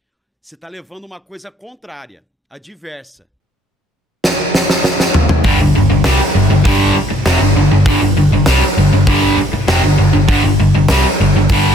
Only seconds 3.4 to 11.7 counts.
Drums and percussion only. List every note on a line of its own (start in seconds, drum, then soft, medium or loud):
4.24 snare medium
4.55 snare medium
4.70 snare medium
4.84 snare medium
5.00 snare medium
5.14 mid tom medium
5.29 mid tom loud
5.44 kick medium
5.44 open hi-hat medium
6.04 snare loud
6.04 open hi-hat medium
6.65 kick loud
6.65 open hi-hat medium
7.26 snare loud
7.26 open hi-hat medium
7.86 kick loud
7.86 open hi-hat medium
8.46 snare loud
8.46 open hi-hat medium
9.07 kick loud
9.07 open hi-hat medium
9.68 snare medium
9.68 open hi-hat medium
10.29 kick medium
10.29 open hi-hat medium
10.88 snare loud
10.88 open hi-hat medium
11.49 kick loud
11.49 open hi-hat medium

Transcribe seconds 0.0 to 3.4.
Você está levando uma coisa contrária, adversa.